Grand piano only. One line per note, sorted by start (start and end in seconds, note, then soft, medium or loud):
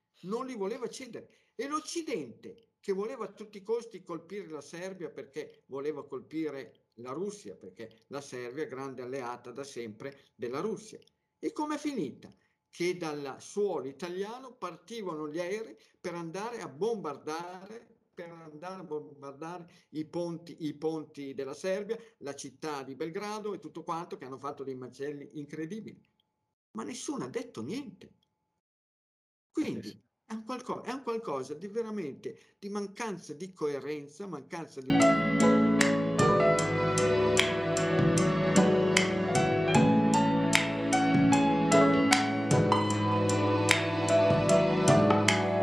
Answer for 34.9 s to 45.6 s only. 34.94 35.01 F#5 medium
35.00 35.82 E5 medium
35.79 36.20 C#5 medium
36.18 36.39 D5 medium
36.40 38.73 E5 medium
39.28 39.35 F5 medium
39.35 39.69 F#5 medium
39.68 39.74 G5 medium
39.75 40.15 G#5 loud
40.14 40.95 A5 medium
40.93 41.34 F#5 medium
41.32 41.73 G#5 loud
41.72 42.12 E5 medium
42.11 42.74 F#5 loud
42.72 44.26 B5 loud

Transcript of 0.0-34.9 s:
non li voleva cedere. E l'Occidente, che voleva a tutti i costi colpire la Serbia perché voleva colpire la Russia, perché la Serbia è grande alleata da sempre della Russia. E com'è finita? Che dal suolo italiano partivano gli aerei per andare a bombardare per andare a bombardare i ponti, i ponti della Serbia, la città di Belgrado e tutto quanto che hanno fatto dei macelli incredibili. Ma nessuno ha detto niente. Quindi è un, qualcosa, è un qualcosa di veramente di mancanza di coerenza, mancanza di